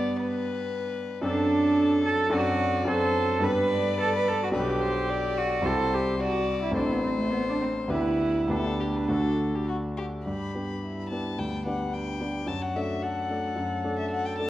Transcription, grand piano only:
0.00 1.19 G2 medium
0.00 1.20 B3 medium
0.00 1.20 D4 medium
0.00 1.20 G4 medium
1.22 2.28 F#2 medium
1.22 2.29 C4 medium
1.22 2.29 D4 medium
1.22 2.29 A4 medium
2.30 2.83 F#2 medium
2.30 2.84 C4 medium
2.30 2.85 D4 medium
2.30 2.85 A4 medium
2.85 3.40 F#2 medium
2.85 3.40 C4 medium
2.85 3.39 D4 medium
2.85 3.41 A4 medium
3.39 4.49 G2 medium
3.39 4.49 B3 medium
3.39 4.50 D4 medium
3.39 4.50 G4 medium
4.51 5.60 B1 medium
4.51 5.60 D4 medium
4.51 5.60 G4 medium
5.61 6.70 C2 medium
5.61 6.70 C4 medium
5.61 6.70 E4 medium
5.61 6.71 G4 medium
6.72 7.85 A1 medium
6.72 7.86 C4 medium
6.72 7.86 E4 medium
6.72 7.86 A4 medium
7.88 8.46 D2 medium
7.88 8.47 B3 soft
7.88 8.48 D4 soft
7.88 8.48 G4 soft
8.48 9.07 D2 medium
8.48 9.07 B3 soft
8.48 9.08 D4 soft
8.48 9.08 G4 medium
9.09 10.22 D2 medium
9.09 10.22 A3 soft
9.09 10.22 D4 medium
9.09 10.23 F#4 medium
10.26 10.54 G2 soft
10.55 11.07 B3 soft
10.55 11.07 D4 soft
10.55 11.08 G4 soft
11.12 11.37 B3 soft
11.12 11.36 D4 soft
11.12 11.37 G4 soft
11.38 11.65 D2 soft
11.66 12.17 B3 soft
11.66 12.17 D4 soft
11.66 12.17 G4 soft
12.20 12.45 B3 soft
12.20 12.45 D4 soft
12.20 12.45 G4 soft
12.46 12.74 F#2 soft
12.76 13.26 A3 soft
12.76 13.26 D4 soft
12.76 13.26 A4 soft
13.30 13.54 A3 soft
13.30 13.55 D4 soft
13.30 13.55 A4 soft
13.56 13.83 F#2 soft
13.84 14.35 A3 soft
13.84 14.35 D4 soft
13.84 14.35 A4 soft
14.39 14.49 A3 soft
14.39 14.49 D4 soft
14.39 14.49 A4 soft

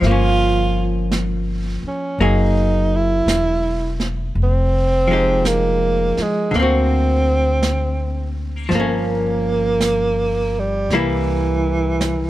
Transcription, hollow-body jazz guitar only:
0.00 2.18 F3 soft
0.07 2.19 A#3 medium
0.11 2.24 C#4 medium
2.21 4.37 F#3 soft
2.21 4.37 A#3 medium
2.21 4.38 G#4 medium
5.08 6.53 F3 soft
5.08 6.55 G#3 soft
5.12 6.55 D#4 soft
5.12 6.56 G4 soft
6.51 8.71 D3 soft
6.55 8.69 A#3 soft
6.60 8.75 C4 medium
6.60 8.76 F#4 soft
8.69 10.90 F3 soft
8.75 10.93 A#3 soft
8.80 10.94 C#4 soft
10.93 12.29 G3 soft
10.93 12.29 A#3 soft
10.93 12.29 E4 soft

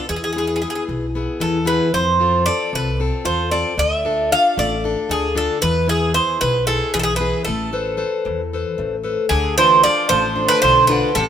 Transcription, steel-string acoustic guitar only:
0.11 0.61 E3 medium
0.36 0.62 B3 soft
0.36 0.63 E4 soft
0.36 0.63 G#4 soft
0.63 1.05 B3 soft
0.63 1.05 E4 soft
0.63 1.05 G#4 soft
0.89 1.40 B2 medium
1.15 1.57 B3 soft
1.15 1.58 E4 soft
1.15 1.58 G#4 soft
1.40 1.92 E3 medium
1.65 1.87 B3 soft
1.65 1.88 E4 soft
1.65 1.88 G#4 medium
1.94 2.45 F3 medium
2.20 2.46 C4 soft
2.20 2.46 F4 soft
2.20 2.46 A4 soft
2.47 2.89 C4 soft
2.47 2.89 F4 soft
2.47 2.89 A4 medium
2.75 3.25 C3 medium
3.00 3.42 C4 soft
3.00 3.24 F4 soft
3.00 3.42 A4 soft
3.25 3.51 F4 medium
3.52 3.73 C4 soft
3.52 3.73 F4 soft
3.52 3.73 A4 soft
3.78 4.29 D3 medium
4.05 4.31 D4 soft
4.05 4.31 F4 soft
4.05 4.31 A4 soft
4.32 4.74 D4 soft
4.32 4.74 F4 soft
4.32 4.74 A4 soft
4.58 5.08 A3 medium
4.84 5.26 D4 soft
4.84 5.26 F4 soft
4.84 5.27 A4 medium
5.09 5.61 D3 medium
5.35 5.57 D4 soft
5.35 5.57 F4 soft
5.35 5.57 A4 medium
5.61 6.13 E3 medium
5.87 6.13 B3 soft
5.87 6.14 E4 soft
5.87 6.14 G#4 soft
6.15 6.57 B3 soft
6.15 6.57 E4 soft
6.15 6.57 G#4 soft
6.41 6.92 B2 medium
6.67 7.09 B3 soft
6.67 7.10 E4 soft
6.67 7.10 G#4 medium
6.95 7.46 E3 medium
7.20 7.41 B3 soft
7.20 7.41 E4 soft
7.20 7.41 G#4 soft
7.48 7.72 A3 medium
7.73 7.96 A4 soft
7.73 7.96 B4 soft
7.73 7.97 C5 soft
7.97 8.40 A4 soft
7.97 8.40 B4 soft
7.97 8.41 C5 soft
8.25 8.76 E3 medium
8.53 8.95 A4 soft
8.53 8.95 B4 soft
8.53 8.95 C5 soft
8.78 9.29 A3 medium
9.04 9.25 A4 medium
9.04 9.25 B4 soft
9.04 9.25 C5 soft
9.31 9.82 D3 medium
9.58 9.84 D4 soft
9.58 9.84 F4 soft
9.58 9.85 A4 soft
9.85 10.26 D4 soft
9.85 10.27 F4 soft
9.85 10.27 A4 medium
10.11 10.61 A3 medium
10.36 10.78 D4 soft
10.36 10.78 F4 soft
10.36 10.78 A4 soft
10.63 11.14 D3 medium
10.89 11.10 D4 soft
10.89 11.10 F4 soft
10.89 11.10 A4 soft
11.16 11.29 A3 medium

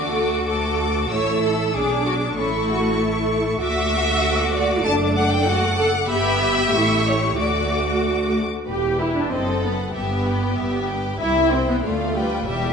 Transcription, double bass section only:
0.00 1.08 D2 soft
1.10 1.73 A1 soft
1.74 2.36 B1 soft
2.37 3.59 A1 soft
3.61 4.81 D2 medium
4.85 6.08 F#1 medium
6.10 6.70 G1 medium
6.74 7.38 A1 soft
7.37 8.45 D2 soft
8.67 9.24 E1 soft
9.32 9.87 F#1 soft
9.96 10.51 G1 soft
10.58 11.13 G1 soft
11.21 11.77 C2 soft
11.85 12.40 D2 soft
12.47 12.73 E1 medium

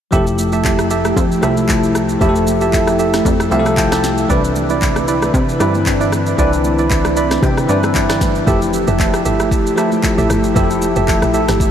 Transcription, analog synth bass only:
0.13 1.13 F1 loud
1.17 1.41 F2 loud
1.43 2.17 C2 loud
2.21 3.22 F1 loud
3.25 3.49 F2 loud
3.52 4.26 C2 loud
4.30 5.30 C2 loud
5.34 5.58 C3 loud
5.60 6.35 G2 loud
6.38 7.39 C2 loud
7.43 7.67 C3 loud
7.69 8.43 G2 loud

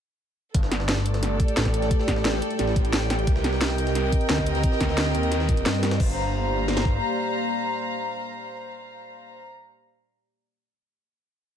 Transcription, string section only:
0.54 3.27 A4 medium
0.61 3.27 D5 medium
1.35 6.00 G5 medium
3.27 6.00 A#4 medium
3.58 6.00 D#5 medium
6.00 9.36 C5 medium
6.05 9.42 F5 medium
6.10 9.47 A#5 medium

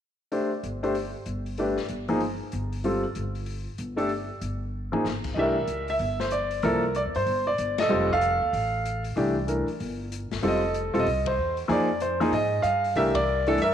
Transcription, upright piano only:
0.32 0.50 A3 medium
0.32 0.50 D4 soft
0.32 0.50 G4 soft
0.32 0.50 C5 medium
0.83 0.94 A3 medium
0.83 0.94 D4 medium
0.83 0.94 G4 medium
0.83 0.94 C5 medium
1.58 1.76 A3 medium
1.58 1.77 D4 medium
1.58 1.77 G4 medium
1.58 1.77 B4 medium
2.09 2.20 F3 medium
2.09 2.20 A#3 medium
2.09 2.20 D#4 medium
2.09 2.20 G#4 medium
2.84 3.02 G3 soft
2.84 3.03 C4 medium
2.84 3.03 F4 medium
2.84 3.03 A4 medium
3.96 4.08 A3 medium
3.96 4.09 D4 medium
3.96 4.09 G4 medium
3.96 4.09 A4 medium
4.92 5.04 F3 medium
4.92 5.04 A#3 medium
4.92 5.04 D#4 soft
4.92 5.04 G#4 medium
5.34 5.55 E3 medium
5.34 5.55 A3 soft
5.34 5.56 D4 medium
5.34 5.55 G4 medium
5.34 5.39 D#5 soft
5.39 5.98 A#4 medium
5.39 5.86 E5 medium
5.90 6.22 E5 medium
6.20 6.32 C5 medium
6.32 6.65 D5 medium
6.63 6.81 F3 medium
6.63 6.82 A#3 medium
6.63 6.82 E4 medium
6.63 6.82 A4 medium
6.63 6.93 A#4 medium
6.96 7.01 D5 medium
7.16 7.48 C5 medium
7.47 7.79 D5 medium
7.79 7.89 A4 medium
7.79 8.11 D#5 medium
7.89 8.08 G3 medium
7.89 8.08 C4 medium
7.89 8.08 F4 medium
7.89 8.08 A4 medium
8.13 9.02 A4 medium
8.13 9.02 F5 loud
9.16 9.34 E3 medium
9.16 9.35 A3 medium
9.16 9.35 D4 medium
9.16 9.35 G4 medium
9.47 9.66 E3 soft
9.47 9.66 A3 soft
9.47 9.66 D4 soft
9.47 9.66 A#4 soft
10.43 10.61 G3 medium
10.43 10.61 C4 medium
10.43 10.61 F4 medium
10.43 10.45 A4 medium
10.47 10.93 A4 medium
10.47 10.75 D#5 medium
10.94 11.04 G3 medium
10.94 11.04 C4 medium
10.94 11.04 F4 medium
10.94 11.05 A4 medium
11.00 11.29 D#5 medium
11.27 11.56 C5 medium
11.68 11.87 F3 medium
11.68 11.87 A#3 medium
11.68 11.87 D#4 medium
11.68 11.87 G#4 medium
11.68 12.00 D5 medium
12.02 12.34 C5 medium
12.20 12.31 F3 medium
12.20 12.31 A#3 medium
12.20 12.31 D#4 medium
12.20 12.31 G#4 medium
12.34 12.92 G#4 medium
12.34 12.65 D#5 medium
12.62 12.92 F5 medium
12.96 13.14 E3 medium
12.96 13.13 A3 medium
12.96 13.14 D4 medium
12.96 13.14 G4 medium
12.96 13.56 A#4 medium
12.96 13.15 E5 medium
13.15 13.45 D5 loud
13.47 13.57 E3 medium
13.47 13.57 A3 medium
13.47 13.58 D4 medium
13.47 13.58 A4 medium
13.62 13.74 A#4 medium
13.62 13.74 E5 loud

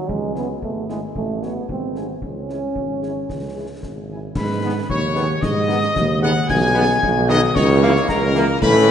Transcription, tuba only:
0.10 0.54 C#2 medium
0.62 1.07 G#1 soft
1.15 1.60 A1 medium
1.70 2.14 G#1 soft
2.23 2.67 C#2 medium
2.76 3.21 G#1 soft
3.30 3.74 C#2 medium
3.83 4.27 G#1 medium
4.37 4.81 G#2 medium
4.90 5.34 D#2 medium
5.43 5.87 G#2 loud
5.96 6.40 D#2 loud
6.50 6.94 B1 loud
7.03 7.47 B1 loud
7.57 7.97 C#2 loud
8.10 8.53 C#2 loud
8.63 8.90 A2 loud

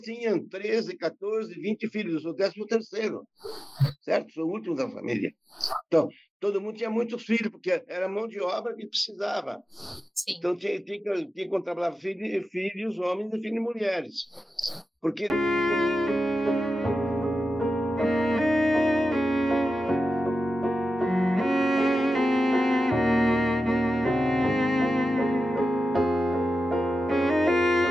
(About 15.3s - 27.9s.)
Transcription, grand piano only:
15.30 16.80 C#2 medium
15.30 16.80 G#2 medium
15.30 15.32 G#3 medium
15.30 15.68 G#3 medium
15.30 15.32 C#4 medium
15.30 15.68 C#4 soft
15.30 16.86 F4 medium
15.30 15.32 G#4 medium
15.30 15.68 G#4 medium
15.70 16.06 G#3 medium
15.70 16.06 C#4 soft
15.70 16.07 D#4 medium
16.08 16.44 G#3 soft
16.08 16.44 C#4 soft
16.08 16.45 G#4 medium
16.46 16.82 G#3 medium
16.46 16.82 C#4 medium
16.46 16.82 D#4 medium
16.84 19.84 A#1 soft
16.84 19.84 F2 soft
16.84 17.20 A#3 medium
16.84 17.20 C#4 medium
16.84 17.21 G#4 medium
17.22 17.58 A#3 medium
17.22 17.58 C#4 medium
17.22 17.59 G#4 medium
17.60 17.96 A#3 medium
17.60 17.96 C#4 medium
17.60 17.96 A#4 medium
17.98 18.34 A#3 medium
17.98 18.34 C#4 medium
17.98 18.35 D#4 medium
18.36 18.72 A#3 soft
18.36 18.72 C#4 soft
18.36 18.72 D#4 medium
18.73 19.10 A#3 medium
18.73 19.10 C#4 soft
18.73 19.10 F4 medium
19.11 19.47 A#3 medium
19.11 19.48 C#4 soft
19.11 19.48 G#4 medium
19.50 19.86 A#3 medium
19.50 19.86 C#4 medium
19.50 19.86 F4 medium
19.88 22.88 F#2 soft
19.88 22.88 C#3 soft
19.88 20.24 A#3 medium
19.88 20.24 F4 medium
19.88 20.24 F#4 medium
20.26 20.61 A#3 medium
20.26 20.62 F4 medium
20.26 20.62 F#4 medium
20.63 20.99 A#3 medium
20.63 20.99 F4 medium
20.63 21.00 F#4 medium
21.00 21.37 A#3 medium
21.00 21.37 F4 medium
21.00 21.37 F#4 medium
21.39 21.75 A#3 medium
21.39 21.76 F4 medium
21.39 21.76 F#4 medium
21.77 22.13 A#3 medium
21.77 22.14 F4 soft
21.77 22.14 G#4 medium
22.15 22.51 A#3 medium
22.15 22.51 F4 soft
22.15 22.52 G#4 medium
22.52 22.89 A#3 medium
22.52 22.89 F4 medium
22.52 22.89 F#4 medium
22.91 24.39 D#2 soft
22.91 24.39 A#2 soft
22.91 23.27 C#4 medium
22.91 23.27 D#4 medium
22.91 23.28 F#4 medium
23.29 23.65 C#4 soft
23.29 23.65 D#4 soft
23.29 23.66 F#4 medium
23.67 24.03 C#4 medium
23.67 24.03 D#4 medium
23.67 24.04 F#4 medium
24.05 24.41 C#3 medium
24.05 24.42 D#4 medium
24.05 24.42 F#4 medium
24.43 25.91 G#2 soft
24.43 25.91 D#3 soft
24.43 24.79 A#3 soft
24.43 24.79 C4 soft
24.43 24.80 G#4 medium
24.80 25.17 A#3 medium
24.80 25.17 C4 soft
24.80 25.18 F4 medium
25.18 25.54 A#3 medium
25.18 25.55 C4 medium
25.18 25.55 G#4 medium
25.56 25.93 A#3 medium
25.56 25.93 C4 medium
25.56 25.93 G#4 medium
25.95 27.90 F2 medium
25.95 26.31 C4 medium
25.95 26.31 F4 medium
25.95 26.31 G#4 loud
26.33 26.69 C4 medium
26.33 26.69 F4 medium
26.33 26.70 A#4 medium
26.71 27.07 C4 medium
26.71 27.07 F4 medium
26.71 27.08 A#4 medium
27.09 27.44 C4 medium
27.09 27.45 F4 soft
27.09 27.46 G#4 medium
27.46 27.82 C4 medium
27.46 27.83 F4 medium
27.46 27.83 A#4 medium
27.84 27.90 C4 medium
27.84 27.90 F4 medium
27.84 27.90 G#4 medium

